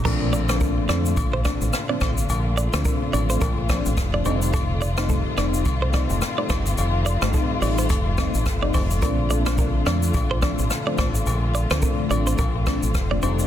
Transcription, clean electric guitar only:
X:1
M:4/4
L:1/16
Q:"Swing 16ths" 1/4=107
K:Bb
V:1 name="Clean electric guitar"
B z d c B z d z2 c d z2 d c z | z2 d c B z d c B2 z3 d c z | A z d c A z d z2 c d z2 d c z | z2 d c A z d c A2 z3 d c z |
B z d c B z d z2 c d z2 d c z | z2 d c B z d c B2 z3 d c z |]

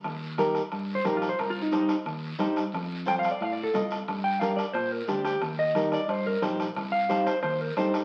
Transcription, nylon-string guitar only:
X:1
M:4/4
L:1/8
Q:1/4=178
K:Eblyd
V:1 name="Nylon-string guitar"
z2 [EGB] z3 [EGB] z | z2 [EGc] z3 [EGc] z | z2 [FAc] z3 [FAe] z | z2 [DGB] z3 [DGc] z |
z2 [EGB] z3 [EGc] z | z2 [EGc] z3 [EGA] z |]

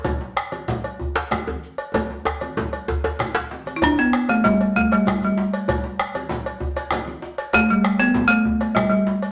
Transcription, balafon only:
X:1
M:12/8
L:1/16
Q:3/8=129
K:G
V:1 name="Balafon"
z24 | z16 z6 z3/2 E/2 | D2 B,4 A,2 G,4 A,2 G,4 G,4- G,/2 z3/2 | z24 |
A,2 G,4 B,4 A,6 G,2 G,4- G,/2 z3/2 |]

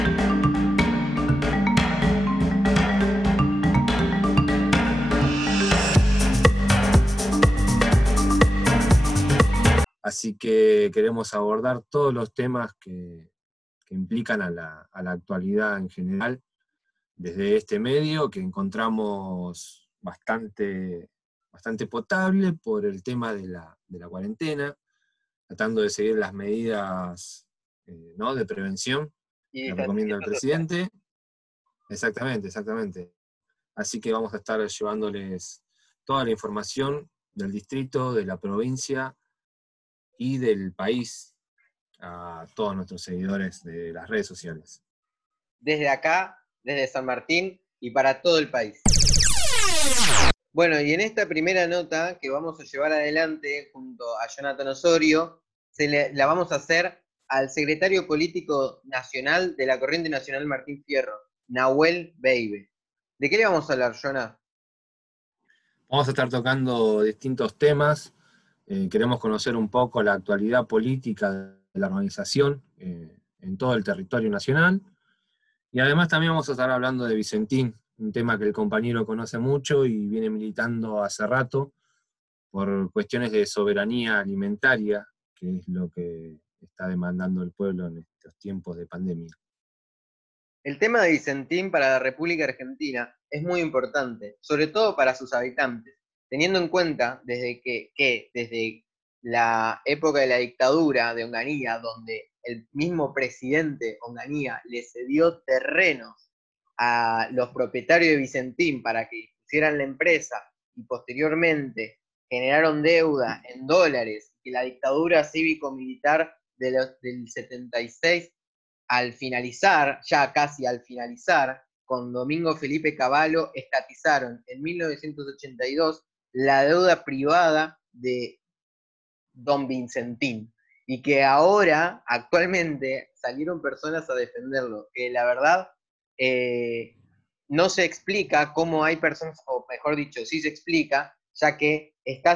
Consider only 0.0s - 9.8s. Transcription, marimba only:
X:1
M:4/4
L:1/16
Q:"Swing 16ths" 1/4=122
K:Gm
V:1 name="Marimba" clef=bass
G G, D D G, z B, D, z D D, z G, B, z D, | G, z C z G, G, z G, G z G, D z G, B, z | G G, D D G, z B, D, z D D z G, G z D, | G, z C z G, G, z G, G z G, D z G, B, z |
G G, D D G, z B, D, z D D, z G, B, z D, |]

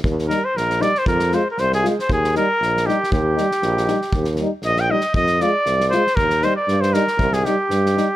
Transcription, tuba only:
X:1
M:2/4
L:1/8
Q:"Swing 16ths" 1/4=117
K:Eb
V:1 name="Tuba" clef=bass
E,,2 B,,,2 | F,,2 C,,2 | E,,2 B,,,2 | E,,2 B,,,2 |
E,,2 B,,,2 | F,,2 C,,2 | E,,2 G,,2 | C,,2 G,,2 |]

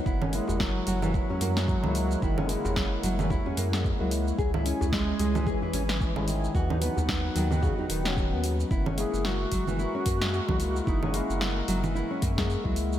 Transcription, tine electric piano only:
X:1
M:4/4
L:1/16
Q:"Swing 16ths" 1/4=111
K:F#mix
V:1 name="Tine electric piano"
z2 [G,A,E]8- [G,A,E] [G,A,G]2 [G,A,E]3- | [G,A,E]2 [G,A,E]8- [G,A,E] [G,A,G]2 [G,A,E]3 | z2 [G,CE]8- [G,CE] [G,CG]2 [G,CE]3 | z2 [F,B,D]8- [F,B,D] [F,B,C]4- [F,B,C] |
z2 [G,A,E]8- [G,A,E] [G,A,G]2 [G,A,E]3- | [G,A,E]2 [G,A,E]8- [G,A,E] [G,A,G]2 [G,A,E]3 |]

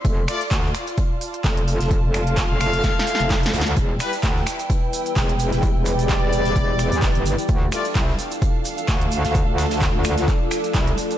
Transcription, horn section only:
X:1
M:4/4
L:1/8
Q:"Swing 16ths" 1/4=129
K:Ephr
V:1 name="Horn section"
z [A,Fd] z6 | z [A,Ff]6- [A,Ff] | z [G,EB] z6 | z [G,Ed]6- [G,Ed] |
z [A,Fd] z6 | z8 |]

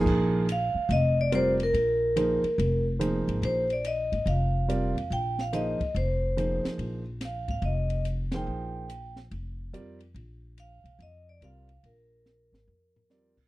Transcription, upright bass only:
X:1
M:4/4
L:1/8
Q:"Swing" 1/4=143
K:Bbmix
V:1 name="Upright bass" clef=bass
B,,,3 z F,,,4 | B,,,3 z F,,,3 A,,, | B,,,3 A,,, F,,,3 F,, | B,,,3 z F,,,3 z |
B,,,3 A,,, F,,,4 | B,,,4 F,,,2 F,,2 | B,,,3 _C,, F,,2 =C,,2 | B,,,3 A,,, F,,3 _C,, |]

